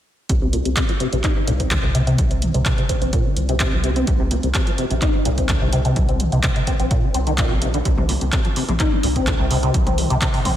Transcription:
0.29 C2 C3, kick, closed hi-hat
0.42 C3
0.53 A#2, closed hi-hat
0.65 C2 C3, closed hi-hat
0.76 C3, kick, clap, closed hi-hat
0.89 F3, closed hi-hat
1.00 C3, closed hi-hat
1.13 A#1 C3, closed hi-hat
1.24 D#4, kick, clap, closed hi-hat
1.36 C3
1.47 C2 A#2, closed hi-hat
1.60 C4, kick, closed hi-hat
1.71 C3, kick, clap, closed hi-hat
1.83 C2 C3
1.95 C3, closed hi-hat
2.07 C3, closed hi-hat
2.18 C2 G3, kick, closed hi-hat
2.31 C4, closed hi-hat
2.42 D#3, closed hi-hat
2.54 C2 C3, closed hi-hat
2.65 C3, kick, clap, closed hi-hat
2.78 C3, closed hi-hat
2.89 C4, kick, closed hi-hat
3.02 A#1 C4, closed hi-hat
3.13 A#2, kick, closed hi-hat
3.25 D3
3.36 C2 D#3, closed hi-hat
3.49 C3, closed hi-hat
3.60 C3, kick, clap, closed hi-hat
3.72 C2 G3
3.84 C3, closed hi-hat
3.96 C4, closed hi-hat
4.07 C2 C3, kick, closed hi-hat
4.20 C3
4.31 A#2, closed hi-hat
4.43 C2 C3, closed hi-hat
4.54 C3, kick, clap, closed hi-hat
4.67 F3, closed hi-hat
4.78 C3, closed hi-hat
4.91 A#1 C3, closed hi-hat
5.02 D#4, kick, clap, closed hi-hat
5.14 C3
5.25 C2 A#2, closed hi-hat
5.38 C4, kick, closed hi-hat
5.49 C3, kick, clap, closed hi-hat
5.61 C2 C3
5.73 C3, closed hi-hat
5.85 C3, closed hi-hat
5.96 C2 G3, kick, closed hi-hat
6.09 C4, closed hi-hat
6.20 D#3, closed hi-hat
6.32 C2 C3, closed hi-hat
6.43 C3, kick, clap, closed hi-hat
6.56 C3, closed hi-hat
6.67 C4, kick, closed hi-hat
6.80 A#1 C4, closed hi-hat
6.91 A#2, kick, closed hi-hat
7.03 D3
7.14 C2 C4, closed hi-hat
7.27 D#3, closed hi-hat
7.38 A#2, kick, clap, closed hi-hat
7.50 A#1 C3
7.62 C3, closed hi-hat
7.74 D3, closed hi-hat
7.85 C2 C3, kick, closed hi-hat
7.98 C3, mid tom
8.09 A#2, open hi-hat
8.21 C2 C3, closed hi-hat
8.32 C3, kick, clap, closed hi-hat
8.45 F3, closed hi-hat
8.56 C3, open hi-hat
8.69 A#1 C3, closed hi-hat, mid tom
8.80 D#4, kick, clap, closed hi-hat
8.92 C3
9.03 C2 A#2, open hi-hat
9.16 C4, kick, closed hi-hat
9.27 C3, kick, clap, closed hi-hat
9.39 C2 C3
9.51 C3, open hi-hat
9.63 C3, closed hi-hat
9.74 C2 G3, kick, closed hi-hat
9.87 C4, closed hi-hat, mid tom
9.98 D#3, open hi-hat
10.10 C2 C3, closed hi-hat
10.21 C3, kick, clap, closed hi-hat
10.34 C3, open hi-hat
10.45 C4, kick, open hi-hat, mid tom

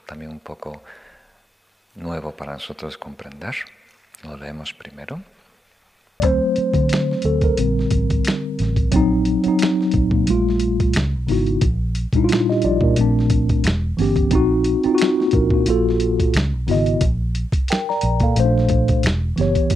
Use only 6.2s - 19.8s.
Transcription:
6.22 D2 F#3 A3 C4 C5, kick, closed hi-hat
6.56 muted fingered electric bass stroke, closed hi-hat
6.74 D3, kick, closed hi-hat
6.89 finger snap, closed hi-hat
6.94 snare
7.11 snare
7.22 D2 A4, closed hi-hat
7.41 A#4, kick, closed hi-hat
7.57 A#1 D3 G3 C4, closed hi-hat
7.79 snare
7.91 A1, kick, closed hi-hat
8.10 kick, closed hi-hat
8.25 finger snap, snare, closed hi-hat
8.59 A1, snare, closed hi-hat
8.76 kick, closed hi-hat
8.92 A#1 F#3 C4, kick, closed hi-hat
8.96 D#4
9.25 closed hi-hat
9.44 F#3 C4, muted fingered electric bass stroke, closed hi-hat
9.48 D#4
9.59 finger snap, closed hi-hat
9.63 snare
9.81 snare
9.91 A#1, kick, closed hi-hat
10.11 A#2, kick
10.26 A#1 A#2 G3 A3, closed hi-hat
10.30 F4
10.49 snare
10.60 closed hi-hat
10.80 kick, closed hi-hat
10.93 C#2, finger snap, snare, closed hi-hat
11.15 B1
11.27 G#1 C#3 B3 D#4 E4, open hi-hat
11.31 F#4, snare
11.47 closed hi-hat
11.61 A#1, kick, closed hi-hat
11.95 closed hi-hat
12.13 A#2 G3 D4, muted fingered electric bass stroke, kick, closed hi-hat
12.17 D#4 E4
12.24 F4
12.29 finger snap, closed hi-hat
12.33 snare
12.49 G4 D#5, snare
12.62 A#1 F4 D5, closed hi-hat
12.81 A#2 D4 A#4, kick
12.96 A#1 A#2 A3 C4, closed hi-hat
13.01 D4
13.19 snare
13.30 kick, closed hi-hat
13.49 kick, closed hi-hat
13.64 E1, finger snap, snare, closed hi-hat
13.97 G1 E3 B3 C#4, open hi-hat
14.02 G4, snare
14.16 kick, closed hi-hat
14.31 A#1 C4 D#4, kick, closed hi-hat
14.35 F#4
14.64 closed hi-hat
14.84 C4 D#4, muted fingered electric bass stroke, closed hi-hat
14.89 F4
14.95 F#4, closed hi-hat
15.02 finger snap, snare
15.20 A#3 F#4, snare
15.31 A#1 D4 A#4, kick, closed hi-hat
15.50 A#2 F#4, kick
15.55 A#3
15.66 A#1 A#2 A#3 F4, closed hi-hat
15.70 A4
15.89 snare
16.00 closed hi-hat
16.20 kick, closed hi-hat
16.34 C#2, finger snap, snare, closed hi-hat
16.53 B1
16.67 G#1 C#3 B3 E4 F#4, snare, open hi-hat
16.71 D#5
16.86 closed hi-hat
17.01 A#1, kick, closed hi-hat
17.35 closed hi-hat
17.52 muted fingered electric bass stroke, kick, closed hi-hat
17.68 A#4 G5, finger snap, closed hi-hat
17.73 snare
17.89 D5 A#5, snare
18.01 A#1, closed hi-hat
18.20 A#2 F5, kick, closed hi-hat
18.24 A4
18.36 A#1 A#2 A3 C#4, closed hi-hat
18.40 C5
18.45 D4
18.58 snare
18.69 kick, closed hi-hat
18.88 kick, closed hi-hat
19.03 E1, finger snap, snare, closed hi-hat
19.36 F#1 E3 B3 G4, closed hi-hat
19.41 C#5, snare
19.55 kick, closed hi-hat
19.70 G1 A3 A#3, kick, closed hi-hat

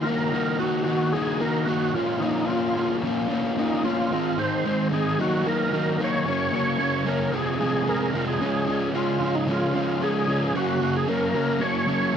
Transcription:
0.04 D#3 A#3 D#4 F#4 A#4
0.32 D#3 A#3 D#4 F#4
0.59 D#3 A#3 D#4 F#4
0.84 D#3 A#3 D#4 F#4
1.13 D#3 A#3 D#4 F#4 G#4
1.40 D#3 A#3 D#4 F#4 A#4
1.65 D#3 A#3 D#4 F#4
1.93 A#2 F3 A#3 C#4 F4
2.20 A#2 F3 A#3 C#4 D#4 F4
2.46 A#2 F3 A#3 C#4 F4
2.50 F4
2.75 A#2 F3 A#3 C#4 F4
3.02 A#2 F3 A#3 C#4 F4
3.29 A#2 F3 A#3 C#4 F4
3.56 A#2 F3 A#3 C#4 D#4 F4
3.83 A#2 F3 A#3 C#4 F4
4.10 G#2 D#3 G#3 C4 D#4
4.37 G#2 D#3 G#3 C4 D#4 C5
4.64 G#2 D#3 G#3 C4 D#4
4.91 G#2 D#3 G#3 C4 D#4 G#4
5.18 D#3 F#3 A#3 D#4 F#4
5.45 D#3 F#3 A#3 D#4 A#4
5.71 D#3 F#3 A#3 D#4
5.99 D#3 F#3 A#3 D#4
6.04 C#5
6.25 F#2 C#3 F#3 A#3 C#4
6.52 F#2 C#3 F#3 A#3 C#4
6.56 C#5
6.79 F#2 C#3 F#3 A#3 C#4
7.05 F#2 C#3 F#3 A#3 C#4 A#4
7.31 F2 C3 F3 G#3 C4 G#4
7.59 F2 C3 F3 G#3 C4
7.86 F2 C3 F3 G#3 C4 A#4
8.13 F2 C3 F3 G#3 C4
8.28 G#4
8.40 C#3 F3 G#3 C#4
8.67 C#3 F3 G#3 C#4
8.93 C#3 F3 G#3 C#4 F4
9.20 C#3 F3 G#3 C#4
9.35 D#4
9.47 C#3 F3 G#3 C#4
9.51 F4
9.73 C#3 F3 G#3 C#4
10.00 C#3 F3 G#3 C#4 G#4
10.27 C#3 F3 G#3 C#4
10.44 G#4
10.53 F#2 C#3 F#3 A#3 C#4 F#4
10.80 F#2 C#3 F#3 A#3 C#4
10.97 G#4
11.06 F#2 C#3 F#3 A#3 C#4 A#4
11.33 F#2 C#3 F#3 A#3 C#4
11.59 F#2 C#3 F#3 A#3 C#4 C#5
11.86 F#2 C#3 F#3 A#3 C#4
12.13 F#2

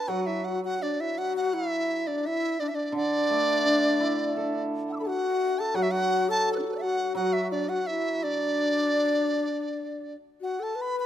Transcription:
Already playing: B4
0.08 F#3 F#4 F#5
0.26 E4 E5
0.44 F#4 F#5
0.64 F#4 F#5
0.82 D4 D5
1.00 E4 E5
1.18 F#4 F#5
1.37 F#5
1.54 E4 E5
2.07 D4 D5
2.25 E4 E5
2.60 D4 D5
2.68 E5
2.73 D4 D5
2.92 D3 D4
2.96 D5
3.30 A3
3.66 D4
4.00 E4
4.37 A4
4.89 F#5 E6
4.96 B5 D6
5.00 A4
5.04 F#4 F#5 A5
5.59 A4 A5
5.74 F#3 F#4 F#5
5.83 E5
5.91 F#4 F#5
6.29 A4 A5
6.53 A4 B4
6.59 D4
6.63 E4 F#4
6.69 A4 B4
6.74 D5 E5
6.80 F#5
6.84 F#4
7.15 F#3 F#5
7.19 F#4
7.33 E5
7.51 D4 D5
7.69 F#4 F#5
7.87 E4 E5
8.23 D4 D5
10.41 F#4 F#5
10.60 A4 A5
10.75 B4
10.81 B5
11.00 B5

